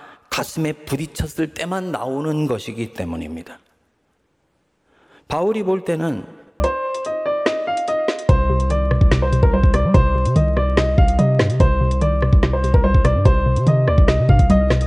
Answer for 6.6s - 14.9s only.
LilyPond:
<<
  \new Staff \with { instrumentName = "Upright piano" } { \time 4/4 \key c \minor \tempo 4 = 145 c''4 ees''8 d''8 ees''8 f''8 ees''4 | c''4 d''4~ d''16 c''8 bes'16 c''8 d''8 | c''4 ees''8 d''8 ees''8 f''8 ees''4 | c''4 d''4~ d''16 c''8 bes'16 c''8 d''8 |
c''4 ees''8 d''8 ees''8 f''8 ees''4 | }
  \new Staff \with { instrumentName = "Synth pluck" } { \clef bass \time 4/4 \key c \minor r1 | c8 c8 ees8 c8 c8 c8 g8 c8 | c8 c8 ees8 c8 c8 c8 g8 c8 | c8 c8 ees8 c8 c8 c8 g8 c8 |
c8 c8 ees8 c8 c8 c8 g8 c8 | }
  \new Staff \with { instrumentName = "808-style bass" } { \clef bass \time 4/4 \key c \minor r1 | c,4.~ c,16 c,4 c,8 c,8 g16 | c,8. c16 c,4. c,8 c8 g,16 c16 | c,4.~ c,16 c,4 c,8 c,8 g,16 |
c,8. c16 c8 d,16 c,8 c16 g,16 c,16 c,4 | }
  \new DrumStaff \with { instrumentName = "Drums" } \drummode { \time 4/4 hh8. hh16 hh4 sn8. hh16 hh8 sn16 hh16 | <hh bd>8. hh16 hh8 ss16 bd16 <hh sn>8 hh16 bd16 r16 bd16 <hh ss>8 | <hh bd>8. hh16 hh8 ss8 sn8 bd16 hh16 hh8 <ss sn>16 hh16 | <hh bd>8. hh16 hh8 ss16 bd16 <hh sn>8 hh16 bd16 r16 bd16 <hh ss>8 |
<hh bd>8. hh16 hh8 ss16 bd16 sn8 bd16 <hh bd>16 hh8 <ss sn>16 hh16 | }
>>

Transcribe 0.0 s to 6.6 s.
가슴에 부딪혔을 때만 나오는 것이기 때문입니다. 바울이 볼 때는